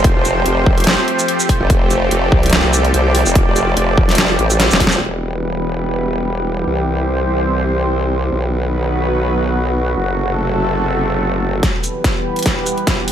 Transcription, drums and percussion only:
0.04 kick, closed hi-hat
0.25 closed hi-hat, shaker
0.46 closed hi-hat
0.66 kick
0.78 closed hi-hat
0.80 closed hi-hat
0.84 snare, closed hi-hat
0.87 closed hi-hat
1.08 closed hi-hat
1.19 closed hi-hat, shaker
1.28 closed hi-hat
1.40 shaker
1.49 kick, open hi-hat
1.70 kick, closed hi-hat
1.91 closed hi-hat, shaker
2.11 closed hi-hat
2.32 kick
2.43 closed hi-hat
2.46 closed hi-hat
2.50 snare, closed hi-hat
2.53 closed hi-hat
2.73 closed hi-hat, shaker
2.85 closed hi-hat
2.94 closed hi-hat
3.15 open hi-hat
3.26 shaker
3.35 kick, closed hi-hat
3.56 closed hi-hat, shaker
3.77 closed hi-hat
3.98 kick
4.09 snare, closed hi-hat
4.11 closed hi-hat
4.15 snare, closed hi-hat
4.18 closed hi-hat
4.39 closed hi-hat
4.50 closed hi-hat, shaker
4.60 snare, closed hi-hat
4.71 snare, shaker
4.80 kick, open hi-hat
4.87 snare
4.92 shaker
11.63 kick, snare, closed hi-hat
11.84 closed hi-hat, shaker
12.04 kick, snare, closed hi-hat
12.36 closed hi-hat
12.39 closed hi-hat
12.43 snare, closed hi-hat
12.46 kick, closed hi-hat
12.66 closed hi-hat, shaker
12.78 closed hi-hat
12.87 kick, snare, closed hi-hat
13.08 open hi-hat

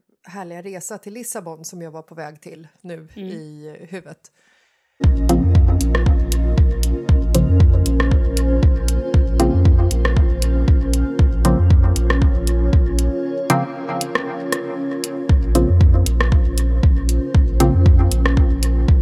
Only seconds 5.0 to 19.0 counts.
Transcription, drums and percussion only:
5.04 kick
5.29 closed hi-hat
5.55 kick
5.81 closed hi-hat
5.95 cross-stick
6.06 kick
6.32 closed hi-hat
6.58 kick
6.83 closed hi-hat
7.09 kick
7.35 closed hi-hat
7.60 kick
7.86 closed hi-hat
8.00 cross-stick
8.11 kick
8.37 closed hi-hat
8.63 kick
8.88 closed hi-hat
9.14 kick
9.40 closed hi-hat
9.65 kick
9.91 closed hi-hat
10.05 cross-stick
10.17 kick
10.42 closed hi-hat
10.68 kick
10.93 closed hi-hat
11.19 kick
11.45 closed hi-hat
11.70 kick
11.96 closed hi-hat
12.10 cross-stick
12.22 kick
12.47 closed hi-hat
12.73 kick
12.99 closed hi-hat
13.50 closed hi-hat
14.01 closed hi-hat
14.15 cross-stick
14.52 cross-stick, closed hi-hat
15.04 closed hi-hat
15.29 kick
15.55 closed hi-hat
15.81 kick
16.06 closed hi-hat
16.21 cross-stick
16.32 kick
16.58 closed hi-hat
16.83 kick
17.09 closed hi-hat
17.35 kick
17.60 closed hi-hat
17.86 kick
18.12 closed hi-hat
18.26 cross-stick
18.37 kick
18.63 closed hi-hat
18.88 kick

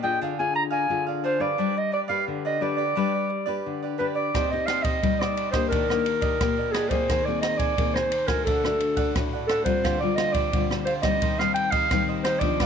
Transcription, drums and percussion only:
4.35 kick, cross-stick, ride
4.68 cross-stick, ride
4.84 kick, ride
5.03 kick, ride
5.21 cross-stick
5.37 ride
5.53 kick, cross-stick, ride
5.72 kick, ride
5.90 cross-stick
6.06 ride
6.22 kick, ride
6.41 kick, cross-stick, ride
6.74 cross-stick, ride
6.91 kick, ride
7.09 kick, cross-stick, ride
7.43 cross-stick, ride
7.59 kick, ride
7.78 kick, ride
7.96 cross-stick
8.12 ride
8.28 kick, cross-stick, ride
8.47 kick, ride
8.64 cross-stick
8.80 ride
8.97 kick, ride
9.16 kick, cross-stick, ride
9.49 cross-stick, ride
9.66 kick, ride
9.85 kick, cross-stick, ride
10.18 cross-stick, ride
10.34 kick, ride
10.53 kick, ride
10.71 cross-stick
10.87 ride
11.03 kick, cross-stick, ride
11.22 kick, ride
11.39 cross-stick
11.56 ride
11.72 kick, ride
11.91 kick, cross-stick, ride
12.25 cross-stick, ride
12.41 kick, ride
12.60 kick, cross-stick, ride

